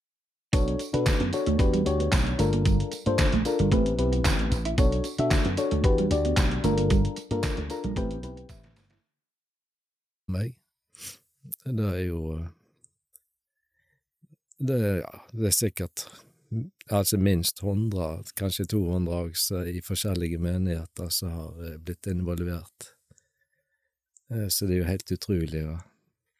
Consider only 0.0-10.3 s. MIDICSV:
0, 0, Header, 1, 6, 480
1, 0, Start_track
1, 0, Tempo, 530973
1, 481, Time_signature, 4, 2, 24, 8
1, 9295, End_track
2, 0, Start_track
2, 0, Title_t, "FM electric piano"
2, 0, Program_c, 0, 5
2, 478, Note_on_c, 0, 62, 85
2, 479, Note_on_c, 0, 66, 73
2, 482, Note_on_c, 0, 69, 76
2, 485, Note_on_c, 0, 73, 88
2, 735, Note_off_c, 0, 62, 0
2, 736, Note_off_c, 0, 66, 0
2, 737, Note_off_c, 0, 69, 0
2, 739, Note_off_c, 0, 73, 0
2, 843, Note_on_c, 0, 62, 87
2, 847, Note_on_c, 0, 66, 76
2, 848, Note_on_c, 0, 69, 74
2, 851, Note_on_c, 0, 71, 89
2, 1100, Note_off_c, 0, 62, 0
2, 1102, Note_off_c, 0, 66, 0
2, 1102, Note_off_c, 0, 69, 0
2, 1104, Note_off_c, 0, 71, 0
2, 1203, Note_on_c, 0, 62, 77
2, 1206, Note_on_c, 0, 66, 74
2, 1207, Note_on_c, 0, 69, 73
2, 1210, Note_on_c, 0, 73, 88
2, 1427, Note_off_c, 0, 62, 0
2, 1430, Note_off_c, 0, 66, 0
2, 1437, Note_on_c, 0, 62, 87
2, 1441, Note_on_c, 0, 66, 74
2, 1444, Note_off_c, 0, 69, 0
2, 1444, Note_on_c, 0, 67, 80
2, 1444, Note_on_c, 0, 71, 92
2, 1446, Note_off_c, 0, 73, 0
2, 1634, Note_off_c, 0, 62, 0
2, 1636, Note_off_c, 0, 66, 0
2, 1637, Note_off_c, 0, 67, 0
2, 1637, Note_off_c, 0, 71, 0
2, 1678, Note_on_c, 0, 62, 85
2, 1682, Note_on_c, 0, 66, 76
2, 1683, Note_on_c, 0, 67, 73
2, 1685, Note_on_c, 0, 73, 91
2, 2145, Note_off_c, 0, 62, 0
2, 2156, Note_on_c, 0, 62, 91
2, 2160, Note_on_c, 0, 65, 86
2, 2161, Note_off_c, 0, 66, 0
2, 2162, Note_off_c, 0, 67, 0
2, 2163, Note_off_c, 0, 73, 0
2, 2163, Note_on_c, 0, 69, 85
2, 2166, Note_on_c, 0, 70, 99
2, 2639, Note_off_c, 0, 62, 0
2, 2640, Note_off_c, 0, 65, 0
2, 2642, Note_off_c, 0, 69, 0
2, 2644, Note_off_c, 0, 70, 0
2, 2767, Note_on_c, 0, 62, 87
2, 2770, Note_on_c, 0, 65, 72
2, 2771, Note_on_c, 0, 69, 75
2, 2774, Note_on_c, 0, 72, 99
2, 3022, Note_off_c, 0, 62, 0
2, 3023, Note_off_c, 0, 65, 0
2, 3024, Note_off_c, 0, 69, 0
2, 3026, Note_off_c, 0, 72, 0
2, 3124, Note_on_c, 0, 62, 82
2, 3124, Note_on_c, 0, 65, 78
2, 3128, Note_on_c, 0, 69, 77
2, 3131, Note_on_c, 0, 70, 87
2, 3361, Note_on_c, 0, 60, 87
2, 3362, Note_off_c, 0, 62, 0
2, 3362, Note_off_c, 0, 65, 0
2, 3363, Note_on_c, 0, 64, 78
2, 3364, Note_off_c, 0, 69, 0
2, 3366, Note_off_c, 0, 70, 0
2, 3366, Note_on_c, 0, 67, 76
2, 3368, Note_on_c, 0, 71, 96
2, 3556, Note_off_c, 0, 60, 0
2, 3557, Note_off_c, 0, 64, 0
2, 3558, Note_off_c, 0, 67, 0
2, 3560, Note_off_c, 0, 71, 0
2, 3601, Note_on_c, 0, 60, 80
2, 3604, Note_on_c, 0, 64, 72
2, 3605, Note_on_c, 0, 67, 75
2, 3608, Note_on_c, 0, 71, 86
2, 4113, Note_off_c, 0, 60, 0
2, 4114, Note_off_c, 0, 64, 0
2, 4115, Note_off_c, 0, 67, 0
2, 4116, Note_off_c, 0, 71, 0
2, 4324, Note_on_c, 0, 62, 84
2, 4325, Note_on_c, 0, 66, 79
2, 4329, Note_on_c, 0, 69, 77
2, 4331, Note_on_c, 0, 73, 94
2, 4579, Note_off_c, 0, 62, 0
2, 4579, Note_off_c, 0, 66, 0
2, 4581, Note_off_c, 0, 69, 0
2, 4582, Note_off_c, 0, 73, 0
2, 4690, Note_on_c, 0, 62, 90
2, 4692, Note_on_c, 0, 66, 79
2, 4694, Note_on_c, 0, 69, 77
2, 4697, Note_on_c, 0, 76, 94
2, 4943, Note_off_c, 0, 62, 0
2, 4944, Note_off_c, 0, 66, 0
2, 4946, Note_off_c, 0, 69, 0
2, 4947, Note_off_c, 0, 76, 0
2, 5040, Note_on_c, 0, 62, 84
2, 5041, Note_on_c, 0, 66, 74
2, 5045, Note_on_c, 0, 69, 78
2, 5046, Note_on_c, 0, 73, 85
2, 5268, Note_off_c, 0, 62, 0
2, 5271, Note_off_c, 0, 66, 0
2, 5279, Note_on_c, 0, 62, 81
2, 5282, Note_on_c, 0, 66, 81
2, 5283, Note_off_c, 0, 69, 0
2, 5283, Note_off_c, 0, 73, 0
2, 5285, Note_on_c, 0, 67, 78
2, 5286, Note_on_c, 0, 71, 97
2, 5475, Note_off_c, 0, 62, 0
2, 5476, Note_off_c, 0, 66, 0
2, 5478, Note_off_c, 0, 67, 0
2, 5478, Note_off_c, 0, 71, 0
2, 5522, Note_on_c, 0, 62, 85
2, 5525, Note_on_c, 0, 66, 76
2, 5528, Note_on_c, 0, 67, 76
2, 5530, Note_on_c, 0, 74, 86
2, 5989, Note_off_c, 0, 62, 0
2, 6000, Note_on_c, 0, 62, 97
2, 6003, Note_off_c, 0, 66, 0
2, 6003, Note_on_c, 0, 65, 84
2, 6004, Note_off_c, 0, 67, 0
2, 6004, Note_on_c, 0, 69, 88
2, 6006, Note_off_c, 0, 74, 0
2, 6007, Note_on_c, 0, 70, 105
2, 6481, Note_off_c, 0, 62, 0
2, 6482, Note_off_c, 0, 65, 0
2, 6482, Note_off_c, 0, 69, 0
2, 6484, Note_off_c, 0, 70, 0
2, 6608, Note_on_c, 0, 62, 83
2, 6610, Note_on_c, 0, 65, 78
2, 6611, Note_on_c, 0, 69, 74
2, 6615, Note_on_c, 0, 70, 93
2, 6862, Note_off_c, 0, 62, 0
2, 6863, Note_off_c, 0, 65, 0
2, 6864, Note_off_c, 0, 69, 0
2, 6866, Note_off_c, 0, 70, 0
2, 6962, Note_on_c, 0, 62, 81
2, 6964, Note_on_c, 0, 65, 77
2, 6965, Note_on_c, 0, 82, 69
2, 6967, Note_on_c, 0, 69, 75
2, 6970, Note_on_c, 0, 70, 90
2, 7186, Note_off_c, 0, 82, 0
2, 7201, Note_off_c, 0, 62, 0
2, 7201, Note_on_c, 0, 60, 88
2, 7202, Note_off_c, 0, 65, 0
2, 7203, Note_on_c, 0, 64, 77
2, 7204, Note_off_c, 0, 69, 0
2, 7204, Note_on_c, 0, 79, 71
2, 7205, Note_off_c, 0, 70, 0
2, 7206, Note_on_c, 0, 67, 79
2, 7209, Note_on_c, 0, 71, 93
2, 7396, Note_off_c, 0, 60, 0
2, 7397, Note_off_c, 0, 64, 0
2, 7398, Note_off_c, 0, 67, 0
2, 7400, Note_off_c, 0, 71, 0
2, 7440, Note_on_c, 0, 60, 77
2, 7443, Note_on_c, 0, 64, 73
2, 7447, Note_on_c, 0, 67, 74
2, 7447, Note_on_c, 0, 71, 89
2, 7649, Note_off_c, 0, 79, 0
2, 7683, Note_on_c, 0, 76, 69
2, 7953, Note_off_c, 0, 60, 0
2, 7954, Note_off_c, 0, 64, 0
2, 7956, Note_off_c, 0, 67, 0
2, 7956, Note_off_c, 0, 71, 0
2, 8129, Note_off_c, 0, 76, 0
2, 9295, End_track
3, 0, Start_track
3, 0, Title_t, "Clean electric guitar"
3, 0, Program_c, 1, 27
3, 485, Note_on_c, 1, 59, 89
3, 573, Note_off_c, 1, 59, 0
3, 851, Note_on_c, 1, 62, 69
3, 930, Note_off_c, 1, 62, 0
3, 1090, Note_on_c, 1, 59, 76
3, 1169, Note_off_c, 1, 59, 0
3, 1330, Note_on_c, 1, 57, 79
3, 1409, Note_off_c, 1, 57, 0
3, 1567, Note_on_c, 1, 55, 69
3, 1647, Note_off_c, 1, 55, 0
3, 1806, Note_on_c, 1, 59, 62
3, 1886, Note_off_c, 1, 59, 0
3, 2164, Note_on_c, 1, 57, 74
3, 2252, Note_off_c, 1, 57, 0
3, 2291, Note_on_c, 1, 58, 74
3, 2369, Note_off_c, 1, 58, 0
3, 2404, Note_on_c, 1, 55, 85
3, 2493, Note_off_c, 1, 55, 0
3, 2772, Note_on_c, 1, 58, 73
3, 2850, Note_off_c, 1, 58, 0
3, 3013, Note_on_c, 1, 57, 80
3, 3091, Note_off_c, 1, 57, 0
3, 3253, Note_on_c, 1, 55, 83
3, 3331, Note_off_c, 1, 55, 0
3, 3363, Note_on_c, 1, 57, 97
3, 3452, Note_off_c, 1, 57, 0
3, 3726, Note_on_c, 1, 59, 68
3, 3806, Note_off_c, 1, 59, 0
3, 3839, Note_on_c, 1, 60, 77
3, 3929, Note_off_c, 1, 60, 0
3, 4208, Note_on_c, 1, 64, 80
3, 4287, Note_off_c, 1, 64, 0
3, 4320, Note_on_c, 1, 59, 94
3, 4410, Note_off_c, 1, 59, 0
3, 4690, Note_on_c, 1, 62, 70
3, 4769, Note_off_c, 1, 62, 0
3, 4930, Note_on_c, 1, 59, 74
3, 5009, Note_off_c, 1, 59, 0
3, 5169, Note_on_c, 1, 57, 75
3, 5248, Note_off_c, 1, 57, 0
3, 5414, Note_on_c, 1, 55, 68
3, 5491, Note_off_c, 1, 55, 0
3, 5653, Note_on_c, 1, 59, 58
3, 5731, Note_off_c, 1, 59, 0
3, 6003, Note_on_c, 1, 57, 74
3, 6092, Note_off_c, 1, 57, 0
3, 6130, Note_on_c, 1, 58, 75
3, 6209, Note_off_c, 1, 58, 0
3, 6244, Note_on_c, 1, 55, 85
3, 6333, Note_off_c, 1, 55, 0
3, 6611, Note_on_c, 1, 58, 82
3, 6689, Note_off_c, 1, 58, 0
3, 6851, Note_on_c, 1, 57, 80
3, 6929, Note_off_c, 1, 57, 0
3, 7091, Note_on_c, 1, 55, 79
3, 7169, Note_off_c, 1, 55, 0
3, 7204, Note_on_c, 1, 57, 94
3, 7292, Note_off_c, 1, 57, 0
3, 7568, Note_on_c, 1, 59, 70
3, 7647, Note_off_c, 1, 59, 0
3, 7681, Note_on_c, 1, 60, 69
3, 7771, Note_off_c, 1, 60, 0
3, 8047, Note_on_c, 1, 64, 75
3, 8127, Note_off_c, 1, 64, 0
3, 9295, End_track
4, 0, Start_track
4, 0, Title_t, "Slap bass"
4, 0, Program_c, 2, 36
4, 481, Note_on_c, 2, 35, 93
4, 672, Note_off_c, 2, 35, 0
4, 849, Note_on_c, 2, 47, 100
4, 939, Note_off_c, 2, 47, 0
4, 1089, Note_on_c, 2, 42, 91
4, 1178, Note_off_c, 2, 42, 0
4, 1328, Note_on_c, 2, 38, 78
4, 1418, Note_off_c, 2, 38, 0
4, 1439, Note_on_c, 2, 40, 93
4, 1631, Note_off_c, 2, 40, 0
4, 1684, Note_on_c, 2, 38, 84
4, 1874, Note_off_c, 2, 38, 0
4, 1919, Note_on_c, 2, 35, 98
4, 2111, Note_off_c, 2, 35, 0
4, 2162, Note_on_c, 2, 31, 87
4, 2544, Note_off_c, 2, 31, 0
4, 2770, Note_on_c, 2, 43, 99
4, 2859, Note_off_c, 2, 43, 0
4, 3012, Note_on_c, 2, 34, 90
4, 3100, Note_off_c, 2, 34, 0
4, 3250, Note_on_c, 2, 31, 90
4, 3339, Note_off_c, 2, 31, 0
4, 3360, Note_on_c, 2, 33, 97
4, 3552, Note_off_c, 2, 33, 0
4, 3602, Note_on_c, 2, 35, 93
4, 3793, Note_off_c, 2, 35, 0
4, 3840, Note_on_c, 2, 33, 92
4, 4032, Note_off_c, 2, 33, 0
4, 4082, Note_on_c, 2, 33, 88
4, 4273, Note_off_c, 2, 33, 0
4, 4321, Note_on_c, 2, 35, 94
4, 4512, Note_off_c, 2, 35, 0
4, 4690, Note_on_c, 2, 47, 101
4, 4779, Note_off_c, 2, 47, 0
4, 4931, Note_on_c, 2, 42, 91
4, 5019, Note_off_c, 2, 42, 0
4, 5169, Note_on_c, 2, 38, 83
4, 5258, Note_off_c, 2, 38, 0
4, 5278, Note_on_c, 2, 40, 88
4, 5471, Note_off_c, 2, 40, 0
4, 5521, Note_on_c, 2, 38, 92
4, 5712, Note_off_c, 2, 38, 0
4, 5759, Note_on_c, 2, 35, 99
4, 5951, Note_off_c, 2, 35, 0
4, 6000, Note_on_c, 2, 31, 89
4, 6383, Note_off_c, 2, 31, 0
4, 6607, Note_on_c, 2, 43, 95
4, 6697, Note_off_c, 2, 43, 0
4, 6850, Note_on_c, 2, 38, 92
4, 6939, Note_off_c, 2, 38, 0
4, 7089, Note_on_c, 2, 34, 83
4, 7179, Note_off_c, 2, 34, 0
4, 7198, Note_on_c, 2, 33, 91
4, 7390, Note_off_c, 2, 33, 0
4, 7439, Note_on_c, 2, 35, 88
4, 7631, Note_off_c, 2, 35, 0
4, 7678, Note_on_c, 2, 33, 88
4, 7920, Note_off_c, 2, 33, 0
4, 7920, Note_on_c, 2, 31, 79
4, 8112, Note_off_c, 2, 31, 0
4, 9295, End_track
5, 0, Start_track
5, 0, Title_t, "Muted clean electric guitar strokes"
5, 723, Note_on_c, 9, 29, 42
5, 813, Note_off_c, 9, 29, 0
5, 1201, Note_on_c, 9, 29, 42
5, 1292, Note_off_c, 9, 29, 0
5, 1681, Note_on_c, 9, 29, 42
5, 1771, Note_off_c, 9, 29, 0
5, 1923, Note_on_c, 9, 29, 42
5, 2014, Note_off_c, 9, 29, 0
5, 2646, Note_on_c, 9, 29, 45
5, 2737, Note_off_c, 9, 29, 0
5, 3124, Note_on_c, 9, 29, 41
5, 3215, Note_off_c, 9, 29, 0
5, 3602, Note_on_c, 9, 29, 41
5, 3693, Note_off_c, 9, 29, 0
5, 4080, Note_on_c, 9, 29, 41
5, 4170, Note_off_c, 9, 29, 0
5, 4560, Note_on_c, 9, 29, 45
5, 4650, Note_off_c, 9, 29, 0
5, 5044, Note_on_c, 9, 29, 46
5, 5134, Note_off_c, 9, 29, 0
5, 5528, Note_on_c, 9, 29, 43
5, 5618, Note_off_c, 9, 29, 0
5, 5767, Note_on_c, 9, 29, 44
5, 5857, Note_off_c, 9, 29, 0
5, 6484, Note_on_c, 9, 29, 44
5, 6574, Note_off_c, 9, 29, 0
5, 6964, Note_on_c, 9, 29, 41
5, 7055, Note_off_c, 9, 29, 0
5, 7445, Note_on_c, 9, 29, 42
5, 7536, Note_off_c, 9, 29, 0
5, 7922, Note_on_c, 9, 29, 38
5, 8013, Note_off_c, 9, 29, 0
5, 9295, End_track
6, 0, Start_track
6, 0, Title_t, "Drums"
6, 480, Note_on_c, 9, 42, 94
6, 481, Note_on_c, 9, 36, 112
6, 482, Note_on_c, 9, 54, 44
6, 570, Note_off_c, 9, 42, 0
6, 571, Note_off_c, 9, 36, 0
6, 573, Note_off_c, 9, 54, 0
6, 612, Note_on_c, 9, 42, 48
6, 703, Note_off_c, 9, 42, 0
6, 718, Note_on_c, 9, 42, 50
6, 726, Note_on_c, 9, 54, 51
6, 808, Note_off_c, 9, 42, 0
6, 816, Note_off_c, 9, 54, 0
6, 848, Note_on_c, 9, 42, 55
6, 939, Note_off_c, 9, 42, 0
6, 958, Note_on_c, 9, 54, 86
6, 961, Note_on_c, 9, 36, 121
6, 962, Note_on_c, 9, 42, 85
6, 963, Note_on_c, 9, 39, 81
6, 964, Note_on_c, 9, 38, 103
6, 1048, Note_off_c, 9, 54, 0
6, 1052, Note_off_c, 9, 36, 0
6, 1052, Note_off_c, 9, 42, 0
6, 1054, Note_off_c, 9, 38, 0
6, 1054, Note_off_c, 9, 39, 0
6, 1085, Note_on_c, 9, 42, 52
6, 1175, Note_off_c, 9, 42, 0
6, 1200, Note_on_c, 9, 42, 64
6, 1203, Note_on_c, 9, 54, 51
6, 1290, Note_off_c, 9, 42, 0
6, 1293, Note_off_c, 9, 54, 0
6, 1324, Note_on_c, 9, 42, 54
6, 1415, Note_off_c, 9, 42, 0
6, 1437, Note_on_c, 9, 54, 29
6, 1438, Note_on_c, 9, 36, 109
6, 1444, Note_on_c, 9, 42, 86
6, 1528, Note_off_c, 9, 54, 0
6, 1529, Note_off_c, 9, 36, 0
6, 1534, Note_off_c, 9, 42, 0
6, 1569, Note_on_c, 9, 42, 54
6, 1660, Note_off_c, 9, 42, 0
6, 1683, Note_on_c, 9, 42, 74
6, 1683, Note_on_c, 9, 54, 30
6, 1773, Note_off_c, 9, 42, 0
6, 1773, Note_off_c, 9, 54, 0
6, 1809, Note_on_c, 9, 42, 48
6, 1900, Note_off_c, 9, 42, 0
6, 1915, Note_on_c, 9, 42, 96
6, 1919, Note_on_c, 9, 36, 106
6, 1921, Note_on_c, 9, 54, 80
6, 1923, Note_on_c, 9, 39, 88
6, 1924, Note_on_c, 9, 38, 120
6, 2005, Note_off_c, 9, 42, 0
6, 2009, Note_off_c, 9, 36, 0
6, 2011, Note_off_c, 9, 54, 0
6, 2014, Note_off_c, 9, 38, 0
6, 2014, Note_off_c, 9, 39, 0
6, 2048, Note_on_c, 9, 42, 40
6, 2138, Note_off_c, 9, 42, 0
6, 2160, Note_on_c, 9, 42, 69
6, 2163, Note_on_c, 9, 54, 56
6, 2251, Note_off_c, 9, 42, 0
6, 2253, Note_off_c, 9, 54, 0
6, 2285, Note_on_c, 9, 42, 60
6, 2376, Note_off_c, 9, 42, 0
6, 2400, Note_on_c, 9, 42, 98
6, 2401, Note_on_c, 9, 36, 113
6, 2403, Note_on_c, 9, 54, 46
6, 2490, Note_off_c, 9, 42, 0
6, 2491, Note_off_c, 9, 36, 0
6, 2493, Note_off_c, 9, 54, 0
6, 2532, Note_on_c, 9, 42, 51
6, 2623, Note_off_c, 9, 42, 0
6, 2636, Note_on_c, 9, 42, 51
6, 2645, Note_on_c, 9, 54, 52
6, 2726, Note_off_c, 9, 42, 0
6, 2735, Note_off_c, 9, 54, 0
6, 2767, Note_on_c, 9, 42, 57
6, 2857, Note_off_c, 9, 42, 0
6, 2877, Note_on_c, 9, 54, 79
6, 2880, Note_on_c, 9, 42, 88
6, 2882, Note_on_c, 9, 36, 114
6, 2882, Note_on_c, 9, 38, 104
6, 2882, Note_on_c, 9, 39, 88
6, 2967, Note_off_c, 9, 54, 0
6, 2970, Note_off_c, 9, 42, 0
6, 2972, Note_off_c, 9, 36, 0
6, 2972, Note_off_c, 9, 39, 0
6, 2973, Note_off_c, 9, 38, 0
6, 3005, Note_on_c, 9, 42, 52
6, 3095, Note_off_c, 9, 42, 0
6, 3120, Note_on_c, 9, 42, 65
6, 3121, Note_on_c, 9, 54, 53
6, 3210, Note_off_c, 9, 42, 0
6, 3211, Note_off_c, 9, 54, 0
6, 3246, Note_on_c, 9, 42, 55
6, 3337, Note_off_c, 9, 42, 0
6, 3359, Note_on_c, 9, 36, 106
6, 3363, Note_on_c, 9, 42, 85
6, 3449, Note_off_c, 9, 36, 0
6, 3454, Note_off_c, 9, 42, 0
6, 3489, Note_on_c, 9, 42, 54
6, 3580, Note_off_c, 9, 42, 0
6, 3603, Note_on_c, 9, 42, 75
6, 3694, Note_off_c, 9, 42, 0
6, 3730, Note_on_c, 9, 42, 49
6, 3821, Note_off_c, 9, 42, 0
6, 3838, Note_on_c, 9, 42, 103
6, 3840, Note_on_c, 9, 36, 106
6, 3842, Note_on_c, 9, 54, 81
6, 3846, Note_on_c, 9, 39, 89
6, 3847, Note_on_c, 9, 38, 115
6, 3928, Note_off_c, 9, 42, 0
6, 3931, Note_off_c, 9, 36, 0
6, 3932, Note_off_c, 9, 54, 0
6, 3937, Note_off_c, 9, 38, 0
6, 3937, Note_off_c, 9, 39, 0
6, 3970, Note_on_c, 9, 42, 42
6, 4061, Note_off_c, 9, 42, 0
6, 4082, Note_on_c, 9, 54, 56
6, 4083, Note_on_c, 9, 42, 73
6, 4172, Note_off_c, 9, 54, 0
6, 4174, Note_off_c, 9, 42, 0
6, 4206, Note_on_c, 9, 42, 61
6, 4297, Note_off_c, 9, 42, 0
6, 4320, Note_on_c, 9, 42, 97
6, 4321, Note_on_c, 9, 36, 123
6, 4322, Note_on_c, 9, 54, 46
6, 4410, Note_off_c, 9, 42, 0
6, 4412, Note_off_c, 9, 36, 0
6, 4413, Note_off_c, 9, 54, 0
6, 4451, Note_on_c, 9, 42, 48
6, 4542, Note_off_c, 9, 42, 0
6, 4556, Note_on_c, 9, 42, 49
6, 4566, Note_on_c, 9, 54, 53
6, 4646, Note_off_c, 9, 42, 0
6, 4656, Note_off_c, 9, 54, 0
6, 4687, Note_on_c, 9, 42, 57
6, 4777, Note_off_c, 9, 42, 0
6, 4799, Note_on_c, 9, 54, 82
6, 4800, Note_on_c, 9, 42, 84
6, 4801, Note_on_c, 9, 36, 118
6, 4802, Note_on_c, 9, 38, 106
6, 4802, Note_on_c, 9, 39, 81
6, 4889, Note_off_c, 9, 54, 0
6, 4890, Note_off_c, 9, 42, 0
6, 4892, Note_off_c, 9, 36, 0
6, 4892, Note_off_c, 9, 39, 0
6, 4893, Note_off_c, 9, 38, 0
6, 4924, Note_on_c, 9, 42, 57
6, 5015, Note_off_c, 9, 42, 0
6, 5039, Note_on_c, 9, 42, 63
6, 5041, Note_on_c, 9, 54, 51
6, 5129, Note_off_c, 9, 42, 0
6, 5132, Note_off_c, 9, 54, 0
6, 5165, Note_on_c, 9, 42, 56
6, 5255, Note_off_c, 9, 42, 0
6, 5278, Note_on_c, 9, 36, 108
6, 5282, Note_on_c, 9, 42, 84
6, 5368, Note_off_c, 9, 36, 0
6, 5373, Note_off_c, 9, 42, 0
6, 5409, Note_on_c, 9, 42, 56
6, 5499, Note_off_c, 9, 42, 0
6, 5522, Note_on_c, 9, 42, 76
6, 5523, Note_on_c, 9, 54, 31
6, 5612, Note_off_c, 9, 42, 0
6, 5613, Note_off_c, 9, 54, 0
6, 5649, Note_on_c, 9, 42, 45
6, 5739, Note_off_c, 9, 42, 0
6, 5754, Note_on_c, 9, 42, 102
6, 5758, Note_on_c, 9, 36, 106
6, 5761, Note_on_c, 9, 54, 85
6, 5763, Note_on_c, 9, 38, 106
6, 5763, Note_on_c, 9, 39, 91
6, 5845, Note_off_c, 9, 42, 0
6, 5849, Note_off_c, 9, 36, 0
6, 5851, Note_off_c, 9, 54, 0
6, 5853, Note_off_c, 9, 39, 0
6, 5854, Note_off_c, 9, 38, 0
6, 5889, Note_on_c, 9, 42, 44
6, 5979, Note_off_c, 9, 42, 0
6, 6001, Note_on_c, 9, 42, 71
6, 6003, Note_on_c, 9, 54, 53
6, 6091, Note_off_c, 9, 42, 0
6, 6093, Note_off_c, 9, 54, 0
6, 6126, Note_on_c, 9, 42, 62
6, 6216, Note_off_c, 9, 42, 0
6, 6241, Note_on_c, 9, 36, 119
6, 6241, Note_on_c, 9, 42, 97
6, 6241, Note_on_c, 9, 54, 45
6, 6331, Note_off_c, 9, 42, 0
6, 6332, Note_off_c, 9, 36, 0
6, 6332, Note_off_c, 9, 54, 0
6, 6372, Note_on_c, 9, 42, 52
6, 6462, Note_off_c, 9, 42, 0
6, 6477, Note_on_c, 9, 42, 52
6, 6483, Note_on_c, 9, 54, 49
6, 6567, Note_off_c, 9, 42, 0
6, 6573, Note_off_c, 9, 54, 0
6, 6607, Note_on_c, 9, 42, 56
6, 6697, Note_off_c, 9, 42, 0
6, 6715, Note_on_c, 9, 54, 84
6, 6721, Note_on_c, 9, 36, 114
6, 6721, Note_on_c, 9, 42, 82
6, 6722, Note_on_c, 9, 39, 84
6, 6723, Note_on_c, 9, 38, 102
6, 6805, Note_off_c, 9, 54, 0
6, 6811, Note_off_c, 9, 42, 0
6, 6812, Note_off_c, 9, 36, 0
6, 6813, Note_off_c, 9, 38, 0
6, 6813, Note_off_c, 9, 39, 0
6, 6844, Note_on_c, 9, 42, 54
6, 6934, Note_off_c, 9, 42, 0
6, 6958, Note_on_c, 9, 42, 68
6, 6961, Note_on_c, 9, 54, 54
6, 7048, Note_off_c, 9, 42, 0
6, 7051, Note_off_c, 9, 54, 0
6, 7085, Note_on_c, 9, 42, 51
6, 7176, Note_off_c, 9, 42, 0
6, 7198, Note_on_c, 9, 36, 110
6, 7202, Note_on_c, 9, 42, 88
6, 7288, Note_off_c, 9, 36, 0
6, 7293, Note_off_c, 9, 42, 0
6, 7329, Note_on_c, 9, 42, 57
6, 7419, Note_off_c, 9, 42, 0
6, 7442, Note_on_c, 9, 42, 74
6, 7444, Note_on_c, 9, 54, 29
6, 7532, Note_off_c, 9, 42, 0
6, 7534, Note_off_c, 9, 54, 0
6, 7570, Note_on_c, 9, 42, 49
6, 7660, Note_off_c, 9, 42, 0
6, 7675, Note_on_c, 9, 42, 104
6, 7678, Note_on_c, 9, 36, 106
6, 7681, Note_on_c, 9, 54, 84
6, 7684, Note_on_c, 9, 38, 55
6, 7765, Note_off_c, 9, 42, 0
6, 7769, Note_off_c, 9, 36, 0
6, 7771, Note_off_c, 9, 54, 0
6, 7774, Note_off_c, 9, 38, 0
6, 7807, Note_on_c, 9, 42, 43
6, 7811, Note_on_c, 9, 38, 56
6, 7897, Note_off_c, 9, 42, 0
6, 7901, Note_off_c, 9, 38, 0
6, 7920, Note_on_c, 9, 46, 67
6, 7922, Note_on_c, 9, 54, 57
6, 7924, Note_on_c, 9, 38, 85
6, 8011, Note_off_c, 9, 46, 0
6, 8013, Note_off_c, 9, 54, 0
6, 8014, Note_off_c, 9, 38, 0
6, 8044, Note_on_c, 9, 42, 59
6, 8051, Note_on_c, 9, 38, 92
6, 8135, Note_off_c, 9, 42, 0
6, 8141, Note_off_c, 9, 38, 0
6, 9295, End_track
0, 0, End_of_file